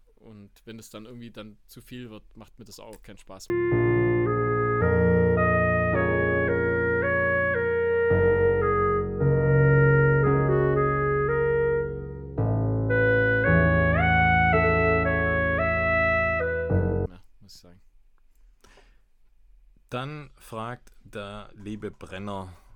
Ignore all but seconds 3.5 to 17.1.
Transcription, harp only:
Already playing: A#2 F#3 D#4 F4 A#4
3.71 A#1
4.80 F2
5.92 G#3 C#4 F4 A#4
8.10 F#1
9.20 C#2
10.25 G#3 C#4 F#4 A#4
12.38 A1
13.46 E2
14.52 A3 C#4 F#4 A4
16.70 F#1

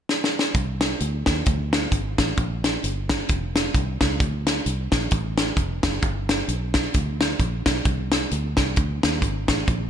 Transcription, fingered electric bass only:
0.55 C2
1.01 D2
1.27 D#2
1.47 D2
1.92 G#1
2.19 A1
2.38 A#1
2.84 G1
3.30 F1
3.75 C2
4.01 C#2
4.20 D2
4.66 C2
4.92 A#1
5.12 A1
5.57 F1
5.84 F#1
6.03 G1
6.48 B1
6.95 D2
7.40 A#1
7.66 B1
7.86 C2
8.32 D2
8.58 C2
8.77 D2
9.04 D#2
9.22 G#1
9.49 A1
9.68 A#1

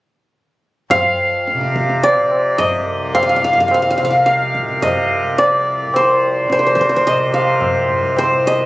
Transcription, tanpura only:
0.92 F2
1.54 C3
2.16 C3
2.78 C2
3.40 F2
4.01 C3
4.63 C3
5.23 C2
5.85 F2
6.47 C3
7.09 C3
7.71 C2
8.31 F2

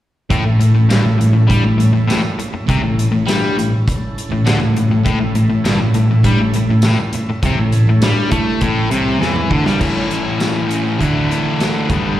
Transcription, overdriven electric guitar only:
0.31 A2
0.45 A2
0.59 A2
0.75 A2
0.89 G2
1.04 A2
1.18 A2
1.33 A2
1.47 G3
1.64 A2
1.78 A2
1.93 A2
2.08 A2
2.23 muted overdriven electric guitar stroke
2.39 muted overdriven electric guitar stroke
2.54 muted overdriven electric guitar stroke
2.69 C3
2.83 A2
3.12 A2
3.27 G3
3.57 A2
4.32 A2
4.46 D3
4.61 A2
4.77 A2
4.91 A2
5.05 A2
5.20 A2
5.35 A2
5.50 A2
5.64 G2
5.81 A2
5.95 A2
6.11 A2
6.26 G3
6.41 A2
6.56 A2
6.70 A2
6.84 A2
7.00 muted overdriven electric guitar stroke
7.15 muted overdriven electric guitar stroke
7.30 muted overdriven electric guitar stroke
7.45 C3
7.60 A2
7.89 A2
8.03 G3
8.32 A3
8.63 A2
8.91 C3
9.21 E3
9.53 D3
9.65 G3
9.80 A2 E3 A3 C#4 E4
10.99 D3 A3 D4 E4
11.89 G2 D3 G3 B3 D4

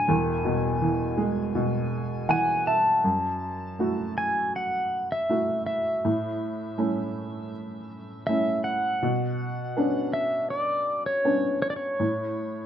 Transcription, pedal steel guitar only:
Already playing: G#5
2.31 G#5
2.67 A5
4.18 G#5
4.56 F#5
5.12 E5
5.66 E5
8.27 E5
8.64 F#5
10.13 E5
10.50 D5
11.06 C#5
11.62 C#5
11.70 D5
11.76 C#5

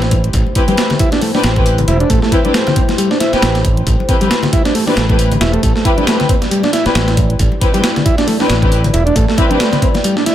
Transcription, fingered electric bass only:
Already playing: A1
0.34 A1
1.44 A1
1.88 E1
2.10 A1
3.33 muted fingered electric bass stroke
3.43 A1
3.87 A1
4.97 A1
5.41 E1
5.63 A1
6.86 muted fingered electric bass stroke
6.95 A1
7.39 A1
8.50 A1
8.94 E1
9.16 A1

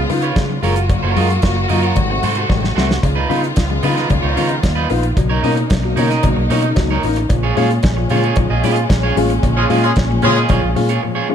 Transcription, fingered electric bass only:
0.10 C#3
0.36 C#3
0.63 F#1
1.03 F#1
1.16 F#2
1.44 F#1
1.70 F#2
1.97 G#1
2.23 G#2
2.50 A1
2.77 C2
3.03 C#2
3.30 C#3
3.57 C#2
3.83 C#3
4.11 C#2
4.23 C#2
4.37 C#3
4.64 D#2
4.90 A#1
5.17 B1
5.43 B2
5.71 B1
5.97 B2
6.24 B1
6.37 B1
6.50 B2
6.77 C#2
7.04 A1
7.30 A#1
7.57 A#2
7.84 A#1
8.11 A#2
8.37 A#1
8.50 A#1
8.64 A#2
8.90 A#1
9.17 A1
9.43 A#1
9.70 A#2
9.97 A#1
10.23 A#2
10.50 A#1
10.63 A#1
10.76 A#2

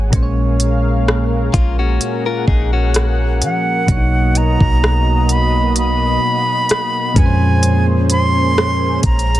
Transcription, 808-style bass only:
Already playing: G#1
0.13 A#1
1.54 A#1
2.48 A#1
3.42 F3
3.88 B1
4.61 B1
7.16 F2
9.04 A#1

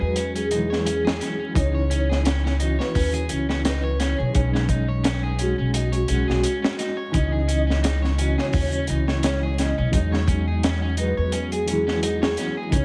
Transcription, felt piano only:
Already playing: F#3 G#3 D#4 F#4
0.50 F#3 G#3
0.55 E3
1.54 E3 C#4
1.60 D#4
2.60 E3 C#4 F#4
3.29 E3 C#4
4.33 G#3 C#4
4.38 D#4
5.40 G#3 C#4 G#4
6.07 G#3 C#4
6.12 F#4
7.12 E3 C#4
7.17 D#4
8.18 E3 C#4 F#4
8.86 E3 C#4
9.92 F#3 G#3
9.96 D#4
10.97 F#3 G#3 F#4
11.66 F#3 G#3
11.71 E3
12.70 E3 C#4
12.75 D#4

